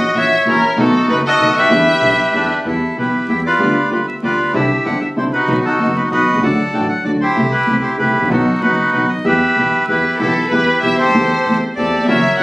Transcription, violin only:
0.00 0.14 D#5 medium
0.18 0.45 E5 medium
0.49 0.77 A#4 medium
0.80 1.08 A4 medium
1.10 1.17 B4 medium
1.26 1.54 D#5 medium
1.58 2.47 E5 medium
9.87 10.17 B4 medium
10.18 10.48 A4 medium
10.49 10.80 B4 medium
10.81 10.97 E5 medium
10.98 11.57 C5 medium
11.76 12.05 D5 medium
12.06 12.36 E5 medium
12.38 12.43 F#5 medium

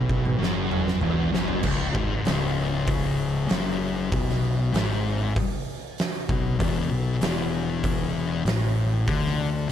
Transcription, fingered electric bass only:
0.00 0.36 B1 medium
0.40 0.98 F#1 medium
1.02 1.31 E1 medium
1.33 1.62 F#1 medium
1.64 1.93 C#1 loud
1.95 2.24 G#1 loud
2.26 3.46 C#1 loud
3.51 4.08 F#1 medium
4.12 4.70 B1 loud
4.74 5.32 G#1 loud
6.29 6.58 B1 loud
6.60 6.89 E1 loud
6.91 7.20 B1 loud
7.21 8.41 E1 loud
8.45 9.03 A1 medium
9.08 9.66 D2 loud

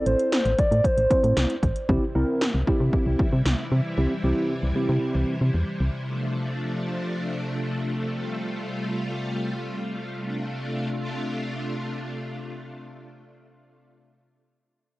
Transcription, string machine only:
1.89 10.20 C3 medium
1.89 6.02 E3 medium
1.89 6.02 G3 medium
1.89 6.02 E4 medium
6.06 8.13 F3 medium
6.06 10.20 A3 medium
6.06 8.13 D4 medium
8.15 10.22 G3 medium
8.15 10.22 F4 medium
10.24 13.87 C3 medium
10.24 13.87 A3 medium
10.24 13.87 D4 medium
10.24 13.87 F4 medium

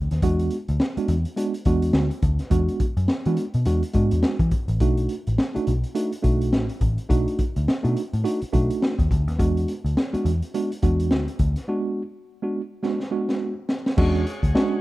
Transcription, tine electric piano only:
0.23 0.56 G#3 medium
0.23 0.56 B3 medium
0.23 0.56 D4 medium
0.23 0.56 F#4 loud
0.97 1.15 G#3 medium
0.97 1.15 B3 medium
0.97 1.15 D4 medium
0.97 1.15 F#4 medium
1.37 1.52 G#3 medium
1.37 1.53 B3 medium
1.37 1.53 D4 medium
1.37 1.53 F#4 medium
1.66 2.06 G#3 medium
1.66 2.07 B3 medium
1.66 2.07 D4 medium
1.66 2.07 F#4 loud
2.50 2.84 G#3 medium
2.50 2.84 B3 medium
2.50 2.84 D4 medium
2.50 2.84 F#4 loud
3.26 3.44 G#3 medium
3.26 3.44 B3 medium
3.26 3.44 D4 medium
3.26 3.44 F#4 medium
3.66 3.81 G#3 medium
3.66 3.82 B3 medium
3.66 3.82 D4 medium
3.66 3.82 F#4 loud
3.94 4.35 G#3 medium
3.94 4.35 B3 medium
3.94 4.35 D4 medium
3.94 4.35 F#4 medium
4.81 5.14 A3 medium
4.81 5.14 D4 medium
4.81 5.14 D#4 medium
4.81 5.14 F#4 medium
5.55 5.72 A3 medium
5.55 5.73 D4 medium
5.55 5.73 D#4 medium
5.55 5.73 F#4 medium
5.95 6.11 A3 medium
5.95 6.11 D4 medium
5.95 6.11 D#4 medium
5.95 6.11 F#4 medium
6.23 6.64 A3 medium
6.23 6.64 D4 medium
6.23 6.64 D#4 medium
6.23 6.64 F#4 medium
7.09 7.42 A3 medium
7.09 7.42 D4 medium
7.09 7.43 D#4 medium
7.09 7.43 F#4 loud
7.83 8.01 A3 medium
7.83 8.01 D4 medium
7.83 8.02 D#4 medium
7.83 8.02 F#4 medium
8.24 8.40 A3 medium
8.24 8.40 D4 medium
8.24 8.40 D#4 medium
8.24 8.40 F#4 loud
8.53 8.93 A3 medium
8.53 8.93 D4 medium
8.53 8.94 D#4 medium
8.53 8.94 F#4 loud
9.39 9.72 G#3 medium
9.39 9.72 B3 medium
9.39 9.72 D4 medium
9.39 9.72 F#4 loud
10.13 10.31 G#3 medium
10.13 10.31 B3 medium
10.13 10.31 D4 medium
10.13 10.31 F#4 medium
10.54 10.69 G#3 medium
10.54 10.69 B3 medium
10.54 10.70 D4 medium
10.54 10.70 F#4 medium
10.82 11.23 G#3 medium
10.82 11.23 B3 medium
10.82 11.23 D4 medium
10.82 11.23 F#4 medium
11.68 12.01 G#3 medium
11.68 12.01 B3 medium
11.68 12.01 D4 medium
11.68 12.02 F#4 loud
12.42 12.60 G#3 medium
12.42 12.60 B3 medium
12.42 12.61 D4 medium
12.42 12.61 F#4 medium
12.83 12.98 G#3 medium
12.83 12.99 B3 medium
12.83 12.99 D4 medium
12.83 12.99 F#4 medium
13.11 13.52 G#3 medium
13.11 13.52 B3 medium
13.11 13.52 D4 medium
13.11 13.53 F#4 loud
13.97 14.24 G#3 loud
13.97 14.24 C#4 medium
13.97 14.24 D4 medium
13.97 14.24 F#4 loud
14.55 14.80 G#3 loud
14.55 14.80 C#4 medium
14.55 14.80 D4 loud
14.55 14.80 F#4 loud

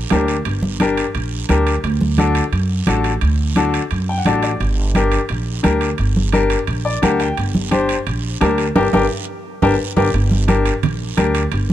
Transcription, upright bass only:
0.11 0.39 D2 medium
0.46 1.01 G1 medium
1.15 1.42 A#1 medium
1.49 1.77 D2 medium
1.84 2.39 D2 loud
2.52 2.80 F#2 medium
2.88 3.15 A1 medium
3.22 3.77 D2 medium
3.92 4.19 F#2 medium
4.26 4.54 A1 medium
4.60 5.16 G1 medium
5.30 5.58 A#1 medium
5.64 5.92 D2 medium
5.99 6.54 G1 medium
6.68 6.96 A#1 medium
7.03 7.30 D2 medium
7.38 7.93 G1 medium
8.07 8.34 A#1 medium
8.41 8.69 D2 medium
8.76 8.89 G1 medium
8.93 9.06 G1 medium
9.62 9.75 G1 loud
9.97 10.09 G1 medium
10.14 10.69 G1 medium
10.83 11.11 A#1 medium
11.18 11.45 D2 medium
11.52 11.73 G1 medium

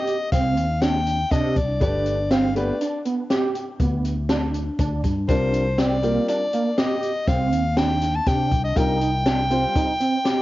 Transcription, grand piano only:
1.80 2.16 A3 medium
1.80 2.16 D4 medium
1.80 2.16 G4 medium
1.80 2.16 B4 medium
2.55 2.73 A3 medium
2.55 2.73 D4 medium
2.55 2.73 G4 medium
2.55 2.74 B4 medium
5.28 5.63 G3 medium
5.28 5.63 C4 medium
5.28 5.64 F4 soft
5.28 5.64 A#4 medium
6.03 6.38 G3 medium
6.03 6.38 C4 medium
6.03 6.38 F4 medium
6.03 6.39 A#4 medium
8.76 8.93 G3 medium
8.76 8.94 C4 medium
8.76 8.94 F4 medium
8.76 8.94 A#4 medium
9.50 9.85 G3 medium
9.50 9.85 C4 medium
9.50 9.86 F4 medium
9.50 9.86 C5 medium

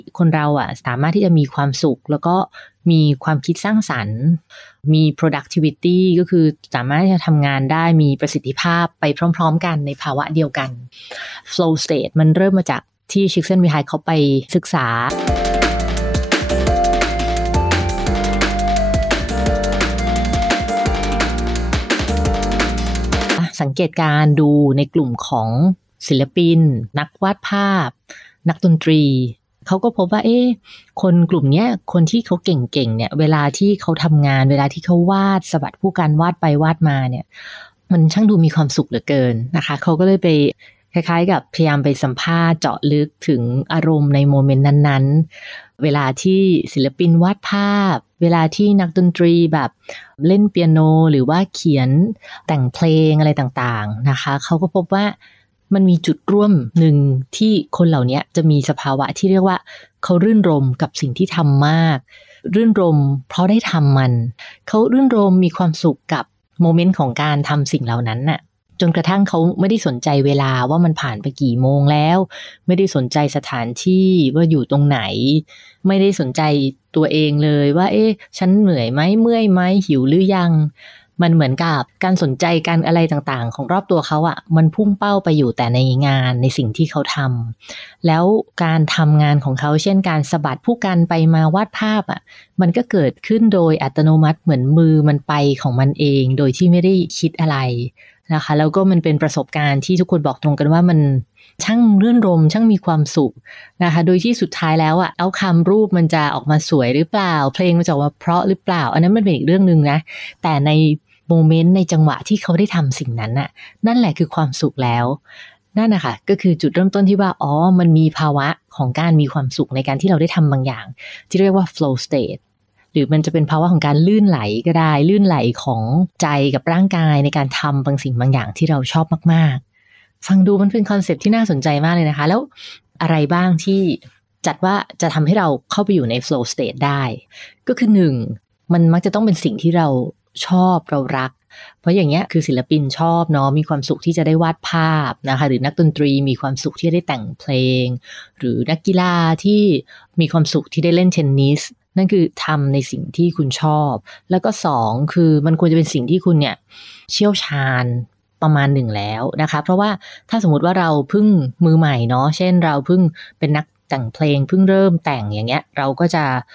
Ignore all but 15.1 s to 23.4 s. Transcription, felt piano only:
15.10 15.26 F3 loud
15.10 15.26 C4 medium
15.10 15.27 G4 medium
15.10 15.28 A4 medium
15.10 15.28 D5 loud
15.26 16.47 F3 loud
15.26 16.47 C4 medium
15.26 16.47 G4 medium
15.26 16.48 A4 medium
15.26 16.48 D5 loud
16.49 16.64 F3 medium
16.49 16.65 C4 medium
16.49 16.65 G4 medium
16.49 16.65 A4 medium
16.49 16.65 D5 loud
16.65 17.51 F3 loud
16.65 17.52 C4 medium
16.65 17.52 G4 medium
16.65 17.53 A4 medium
16.65 17.53 D5 loud
17.53 18.04 F3 medium
17.53 18.04 C4 medium
17.53 18.05 G4 medium
17.53 18.05 A4 medium
17.53 18.05 D5 loud
18.05 19.26 G3 loud
18.05 19.26 D4 medium
18.05 19.27 F4 loud
18.05 19.27 A4 medium
18.05 19.27 A#4 medium
19.28 19.43 G3 medium
19.28 19.44 D4 medium
19.28 19.44 A4 medium
19.28 19.44 A#4 medium
19.28 19.45 F5 loud
19.45 20.66 G3 loud
19.45 20.66 D4 medium
19.45 20.66 A4 medium
19.45 20.67 A#4 medium
19.45 20.67 F5 loud
20.67 20.83 G3 medium
20.67 20.83 D4 medium
20.67 20.84 A4 medium
20.67 20.84 A#4 medium
20.67 20.84 F5 loud
20.84 22.05 G3 loud
20.84 22.05 D4 medium
20.84 22.06 A4 medium
20.84 22.06 A#4 medium
20.84 22.06 F5 loud
22.07 22.23 G3 medium
22.07 22.23 D4 medium
22.07 22.23 A4 medium
22.07 22.23 A#4 medium
22.07 22.23 F5 loud
22.24 23.10 G3 loud
22.24 23.10 D4 medium
22.24 23.11 A4 medium
22.24 23.11 A#4 medium
22.24 23.11 F5 loud
23.11 23.38 G3 medium
23.11 23.38 D4 medium
23.11 23.38 A4 medium
23.11 23.38 A#4 medium
23.11 23.38 F5 loud

